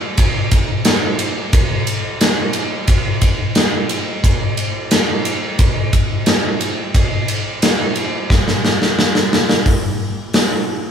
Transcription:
0.17 kick, ride
0.51 kick, ride
0.85 snare, ride
1.19 ride
1.53 kick, ride
1.87 ride
2.21 snare, ride
2.53 ride
2.88 kick, ride
3.21 kick, ride
3.55 snare, ride
3.89 ride
4.24 kick, ride
4.57 ride
4.91 snare, ride
5.25 ride
5.59 kick, ride
5.93 kick, ride
6.26 snare, ride
6.61 ride
6.94 kick, ride
7.28 ride
7.62 snare, ride
7.96 ride
8.30 kick, snare
8.48 snare
8.65 snare
8.82 snare
8.99 snare
9.15 snare
9.33 snare
9.49 snare
9.66 kick, open hi-hat
10.34 snare, open hi-hat

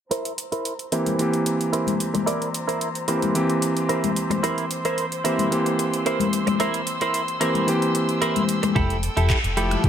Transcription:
0.11 E4 A#4 C5 A#5 E6, closed hi-hat
0.25 closed hi-hat
0.38 closed hi-hat
0.52 E4 A#4 C5, closed hi-hat
0.65 closed hi-hat
0.79 closed hi-hat
0.92 E3 A#3 C4 E4 G4 A#4 C5, closed hi-hat
1.06 closed hi-hat, high conga
1.18 E3 A#3 C4 G4, closed hi-hat
1.34 closed hi-hat
1.46 muted clean electric guitar stroke, closed hi-hat
1.61 closed hi-hat
1.73 E4 A#4 C5, closed hi-hat
1.87 closed hi-hat, high conga
2.00 closed hi-hat
2.14 muted clean electric guitar stroke, closed hi-hat, high conga
2.26 E4 A#4 D5, closed hi-hat
2.42 closed hi-hat
2.54 closed hi-hat
2.68 E4 A#4 C5, closed hi-hat
2.81 closed hi-hat
2.95 closed hi-hat
3.08 E3 A#3 C4 E4 G4 A#4 C5, closed hi-hat
3.22 closed hi-hat, high conga
3.34 E3 A#3 C4 G4, closed hi-hat
3.50 closed hi-hat
3.62 muted clean electric guitar stroke, closed hi-hat
3.77 closed hi-hat
3.89 E4 A#4 C5, closed hi-hat
4.04 closed hi-hat, high conga
4.16 closed hi-hat
4.30 muted clean electric guitar stroke, closed hi-hat, high conga
4.43 E4 A#4 C5 C6, closed hi-hat
4.58 closed hi-hat
4.71 closed hi-hat
4.85 E4 A#4 C5, closed hi-hat
4.98 closed hi-hat
5.12 closed hi-hat
5.24 E3 A#3 C4 E4 G4 A#4 C5, closed hi-hat
5.39 closed hi-hat, high conga
5.51 E3 A#3 C4 G4, closed hi-hat
5.66 closed hi-hat
5.79 muted clean electric guitar stroke, closed hi-hat
5.94 closed hi-hat
6.06 E4 A#4 C5, closed hi-hat
6.20 closed hi-hat, high conga
6.33 closed hi-hat
6.47 muted clean electric guitar stroke, closed hi-hat, high conga
6.60 E4 A#4 C5, closed hi-hat
6.74 closed hi-hat
6.87 closed hi-hat
7.01 E4 A#4 C5, closed hi-hat
7.14 closed hi-hat
7.28 closed hi-hat
7.41 E3 A#3 C4 E4 G4 A#4 C5, closed hi-hat
7.55 closed hi-hat, high conga
7.67 E3 A#3 C4 G4, closed hi-hat
7.82 closed hi-hat
7.95 muted clean electric guitar stroke, closed hi-hat
8.09 closed hi-hat
8.22 E4 A#4 C5, closed hi-hat
8.36 closed hi-hat, high conga
8.49 closed hi-hat
8.63 muted clean electric guitar stroke, closed hi-hat, high conga
8.75 F1 E4 G4 A4 G5, kick, closed hi-hat
8.90 closed hi-hat
9.03 closed hi-hat
9.17 F1 E4 G4 A4, closed hi-hat
9.30 finger snap, kick, clap, closed hi-hat
9.44 F1, closed hi-hat
9.57 F3 A3 E4 G4 A4, closed hi-hat
9.71 finger snap, closed hi-hat, high conga
9.83 C2 F3 A3 E4, kick, closed hi-hat

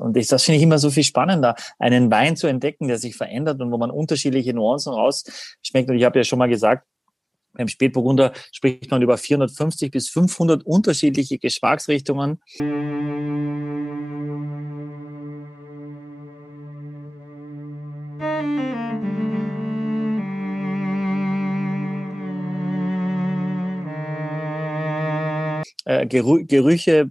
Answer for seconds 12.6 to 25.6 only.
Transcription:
Already playing: D3
17.16 D3
18.21 D#4
18.41 D4
18.58 C4
18.73 A#3
18.89 A3
18.99 G3 A3
19.15 A3
19.31 G3
19.48 A3
20.18 G3
22.11 G3
22.24 F#3
23.86 D#3

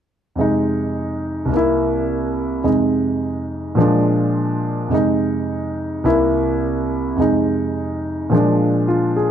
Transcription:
0.35 F2 C3 G#3
0.41 D#4
1.46 C2 C3
1.53 A#3 E4
2.64 F2 C3 G#3 D#4
3.75 A#2 F3 G#3
3.80 D4
4.89 F2 C3 G#3
4.94 D#4
6.04 C2 C3 A#3 E4
7.16 F2 C3 G#3
7.21 D#4
8.30 A#2 F3 G#3
8.35 D4
8.88 F4
9.16 G#4

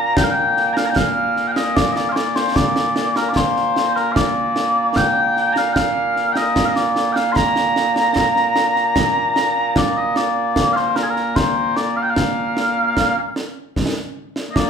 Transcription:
Already playing: A#2 A#3 A#5
0.17 G5, concert bass drum, snare
0.24 F5
0.31 G5
0.57 snare
0.73 F5 A#5, snare
0.86 A#5
0.90 G5
0.96 F5, concert bass drum, snare
1.36 snare
1.48 G5
1.52 F5
1.56 D#5, snare
1.76 D5, concert bass drum, snare
1.92 D#5
1.96 D5, snare
2.09 C5 F5
2.16 D5, snare
2.36 C5, snare
2.56 D5, concert bass drum, snare
2.76 snare
2.96 snare
3.16 A#4, snare
3.29 D5
3.36 C5, concert bass drum, snare
3.56 snare
3.76 snare
3.96 A#4, snare
4.12 F5
4.16 D5, concert bass drum, snare
4.56 snare
4.96 G5, concert bass drum, snare
5.37 snare
5.53 A#5, snare
5.57 F5
5.73 F5 G5, concert bass drum, snare
6.16 snare
6.33 D#5 G5, snare
6.56 concert bass drum, snare
6.65 D#5 F5
6.76 D5, snare
6.96 snare
7.12 F5 G5, snare
7.32 C6
7.36 A#5, concert bass drum, snare
7.56 snare
7.76 snare
7.96 snare
8.16 concert bass drum, snare
8.36 snare
8.56 snare
8.76 snare
8.96 concert bass drum, snare
9.36 snare
9.76 D5, concert bass drum, snare
9.97 D#5
10.16 D5, snare
10.56 concert bass drum, snare
10.73 C5 F5, snare
10.96 A#4, snare
11.03 G#4
11.10 A#4
11.16 snare
11.36 C5, concert bass drum, snare
11.76 D5, snare
11.96 F5
12.03 G5
12.10 F5
12.16 concert bass drum, snare
12.57 snare
12.97 concert bass drum, snare
13.36 snare
13.76 concert bass drum, snare
13.96 snare
14.36 snare
14.51 A#2 A#3 D#5
14.56 D5, concert bass drum, snare

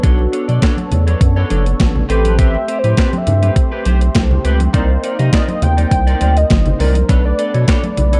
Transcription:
Already playing: B3 D4 A4 C#5
0.03 B1 D4 F#4 A4 C#5, kick, closed hi-hat, muted conga
0.19 muted conga
0.32 D4 A4 C#5, closed hi-hat
0.48 B2 D4 A4 D5, closed hi-hat, high conga
0.62 D4 A4 C#5, kick, snare, closed hi-hat
0.77 muted clean electric guitar stroke, closed hi-hat, high conga
0.91 E2, muted clean electric guitar stroke, closed hi-hat, low conga
1.07 D4 A4 C#5, closed hi-hat, high conga
1.21 F#2, muted clean electric guitar stroke, kick, closed hi-hat, muted conga
1.36 D4 A4 C#5, muted conga
1.50 F#1 D4 A4 C#5, closed hi-hat, high conga
1.66 muted clean electric guitar stroke, closed hi-hat
1.80 A1, muted clean electric guitar stroke, kick, snare, closed hi-hat, high conga
1.95 muted clean electric guitar stroke, muted conga, low conga
2.08 A1 A3 C4 G4 A4 B4 C5, closed hi-hat
2.24 C4 G4 B4, closed hi-hat, high conga
2.38 C4 G4 B4 E5, kick, closed hi-hat, muted conga
2.54 muted conga
2.68 C4 G4 C5, closed hi-hat
2.79 C5
2.84 A2 C4 G4 B4, closed hi-hat, high conga
2.97 C4 G4 B4, kick, snare, closed hi-hat
3.13 muted clean electric guitar stroke, closed hi-hat, muted conga, high conga
3.18 E5
3.27 G2, muted clean electric guitar stroke, closed hi-hat, low conga
3.42 C4 G4 B4, closed hi-hat, high conga
3.56 muted clean electric guitar stroke, kick, closed hi-hat, muted conga
3.72 C4 G4 B4
3.85 B1 C4 G4 C5, closed hi-hat, high conga
4.01 muted clean electric guitar stroke, closed hi-hat
4.15 C2, muted clean electric guitar stroke, kick, snare, closed hi-hat, muted conga, high conga
4.31 muted clean electric guitar stroke, muted conga, low conga
4.44 C#2 C4 G4 B4, closed hi-hat
4.60 muted clean electric guitar stroke, closed hi-hat, high conga
4.73 C2 A#3 C4 D#4 A#4 C5 D5, kick, closed hi-hat
5.03 D#4 A#4 D5, closed hi-hat
5.19 C3 D#4 A#4 D#5, closed hi-hat, high conga
5.33 D#4 A#4 D5 D#5, kick, snare, closed hi-hat
5.48 D#5, muted clean electric guitar stroke, closed hi-hat, muted conga, high conga
5.62 D#2 G5, muted clean electric guitar stroke, closed hi-hat, low conga
5.77 D#4 A#4 D5, closed hi-hat, high conga
5.91 C2 G5, muted clean electric guitar stroke, kick, closed hi-hat
6.07 D#4 A#4 D5, closed hi-hat
6.21 D2 D#4 A#4 D5, closed hi-hat, high conga
6.36 D#5, muted clean electric guitar stroke, closed hi-hat
6.50 G1, kick, snare, closed hi-hat, muted conga, high conga
6.65 muted clean electric guitar stroke, closed hi-hat, muted conga, low conga
6.79 C2 D#4 A#4 D5, open hi-hat, low conga
6.95 muted clean electric guitar stroke, closed hi-hat, high conga
7.08 B1 A3 B3 D4 A4 B4 C#5, kick, closed hi-hat
7.25 D5
7.38 D4 A4 D5, closed hi-hat
7.54 B2 D4 A4 C#5, closed hi-hat, high conga
7.68 D4 A4 C#5, kick, snare, closed hi-hat, muted conga
7.83 muted clean electric guitar stroke, closed hi-hat, high conga
7.97 B1, muted clean electric guitar stroke, closed hi-hat, low conga
8.13 D4 A4 C#5, closed hi-hat, high conga

